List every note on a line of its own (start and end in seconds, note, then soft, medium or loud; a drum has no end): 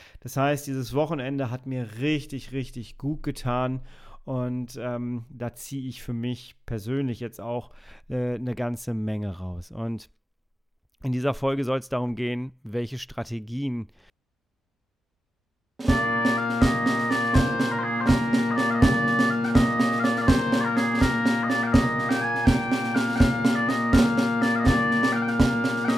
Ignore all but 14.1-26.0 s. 15.88 25.98 A#2 medium
15.88 25.98 A#3 medium
15.88 16.37 D5 medium
15.88 concert bass drum medium
15.88 snare medium
16.25 snare medium
16.37 16.61 F5 medium
16.49 snare soft
16.61 17.10 D#5 medium
16.61 concert bass drum medium
16.61 snare medium
16.86 snare medium
16.99 snare soft
17.10 17.34 D5 medium
17.10 snare medium
17.23 snare soft
17.34 17.72 C5 medium
17.34 concert bass drum medium
17.34 snare medium
17.60 snare medium
17.72 17.79 A#4 medium
17.79 17.83 C5 medium
17.83 18.01 G#4 medium
18.01 18.07 C5 medium
18.07 18.51 A#4 medium
18.07 concert bass drum medium
18.07 snare medium
18.33 snare medium
18.51 18.56 D#5 medium
18.56 18.70 D5 medium
18.56 snare medium
18.70 18.81 D#5 medium
18.70 18.74 F5 medium
18.81 19.30 D5 medium
18.81 concert bass drum medium
18.81 snare loud
19.07 snare soft
19.19 snare medium
19.30 19.45 F5 medium
19.43 19.48 G5 medium
19.43 snare soft
19.48 19.55 F5 medium
19.55 19.99 D#5 medium
19.55 concert bass drum medium
19.55 snare medium
19.80 snare medium
19.92 snare soft
19.99 20.04 F5 medium
20.04 20.18 D5 medium
20.04 snare medium
20.16 20.21 F5 medium
20.16 snare soft
20.21 20.28 D5 medium
20.28 20.60 C5 medium
20.28 concert bass drum medium
20.28 snare medium
20.52 snare medium
20.60 20.65 D5 medium
20.65 20.76 A#4 medium
20.76 21.01 G#4 medium
20.76 snare medium
21.01 21.43 A#4 medium
21.01 concert bass drum medium
21.01 snare medium
21.26 snare medium
21.43 21.49 D#5 medium
21.49 21.63 D5 medium
21.49 snare medium
21.63 21.72 F5 medium
21.63 21.67 G5 medium
21.72 22.09 D#5 medium
21.72 concert bass drum medium
21.72 snare medium
21.99 snare soft
22.09 22.21 G5 medium
22.09 snare medium
22.21 22.45 G#5 loud
22.35 snare soft
22.45 22.95 G5 loud
22.45 concert bass drum medium
22.45 snare medium
22.72 snare medium
22.84 snare soft
22.95 23.16 F5 medium
22.95 snare medium
23.08 snare soft
23.16 23.55 F5 medium
23.16 23.19 G5 medium
23.20 concert bass drum medium
23.20 snare loud
23.45 snare medium
23.55 23.68 D5 medium
23.68 23.93 D#5 medium
23.68 snare medium
23.93 24.41 F5 medium
23.93 concert bass drum medium
23.93 snare medium
24.17 snare medium
24.41 24.55 D5 medium
24.41 snare medium
24.55 24.66 D#5 medium
24.55 24.59 F5 medium
24.66 25.12 D5 loud
24.66 concert bass drum medium
24.66 snare medium
24.91 snare soft
25.03 snare medium
25.12 25.22 F5 medium
25.12 25.16 G5 medium
25.22 25.29 G5 medium
25.27 25.85 F5 loud
25.27 snare soft
25.40 concert bass drum soft
25.40 snare medium
25.64 snare medium
25.76 snare soft
25.85 25.98 D#5 medium
25.85 25.88 G5 medium
25.85 snare medium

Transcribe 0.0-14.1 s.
Das heißt, dieses Wochenende hat mir richtig, richtig gut getan. Und ähm, da ziehe ich für mich persönlich jetzt auch äh, eine ganze Menge raus. Und in dieser Folge soll es darum gehen, welche Strategien